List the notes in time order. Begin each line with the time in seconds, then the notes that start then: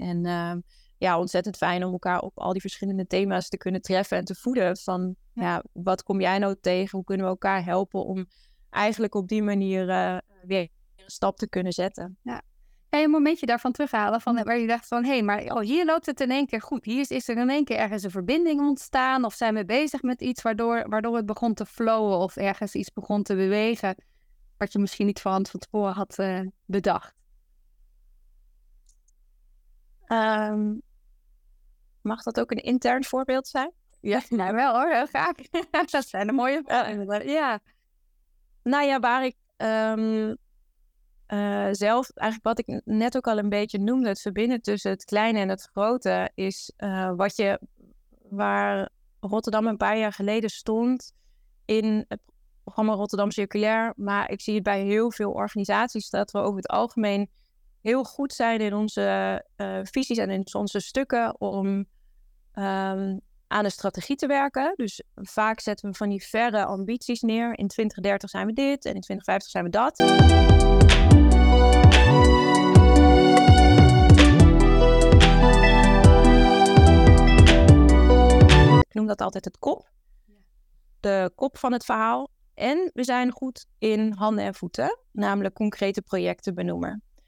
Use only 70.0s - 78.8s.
Already playing: E3 G3 B3 E4 G4 B4 G5
70.08 closed hi-hat
70.19 E2, kick
70.29 E4, closed hi-hat
70.40 F#1
70.49 E1 G4, kick
70.60 closed hi-hat
70.70 G1
70.81 E1, kick, closed hi-hat
70.90 E4, clap, closed hi-hat
71.01 G2
71.11 B1 D3 F#3 D4 F#4, kick, closed hi-hat
71.31 F#4 F#5, closed hi-hat
71.52 B4
71.72 D4, closed hi-hat
71.84 B1, kick
71.93 F#4 A5, clap, closed hi-hat
72.04 D3
72.14 B4 B5
72.19 B1
72.25 closed hi-hat
72.55 F#4, closed hi-hat
72.75 B1 B4 F#5, kick, closed hi-hat
72.96 D2 D4, closed hi-hat
73.07 B1
73.17 F#4
73.37 cross-stick, closed hi-hat
73.48 B1, kick
73.58 D4, closed hi-hat
73.68 B2
73.78 B2 F#4, kick
73.89 closed hi-hat
73.99 A1
74.10 B1, kick, closed hi-hat
74.14 closed hi-hat
74.19 D4 D5, cross-stick, clap, closed hi-hat
74.25 closed hi-hat
74.30 F#3
74.40 E1 E3 G3 B3 E4 G4, kick, closed hi-hat
74.60 B3 G4 E5, closed hi-hat
74.81 B4
75.01 E4, closed hi-hat
75.12 E1, kick
75.22 E3 G4 G5, clap, closed hi-hat
75.42 B3 B4 A5
75.53 closed hi-hat
75.63 E5
75.83 G3 G4, closed hi-hat
76.04 E1 E3 B4 G5, kick, closed hi-hat
76.24 B3 E4, closed hi-hat
76.45 G4
76.66 closed hi-hat
76.77 E2, kick
76.86 E3 E4, closed hi-hat
76.97 F#1
77.07 E1 B3 G4, kick
77.18 closed hi-hat
77.27 G1 E5
77.38 E1, kick, closed hi-hat
77.48 G3 E4, clap, closed hi-hat
77.59 G2
77.68 B1 D3 F#3 D4 F#4, kick, closed hi-hat
77.89 B3 F#4 F#5, closed hi-hat
78.10 B4
78.30 D4, closed hi-hat
78.41 B1, kick
78.51 D3 F#4 A5, clap, closed hi-hat
78.62 D3
78.71 B3 B4 B5
78.77 B1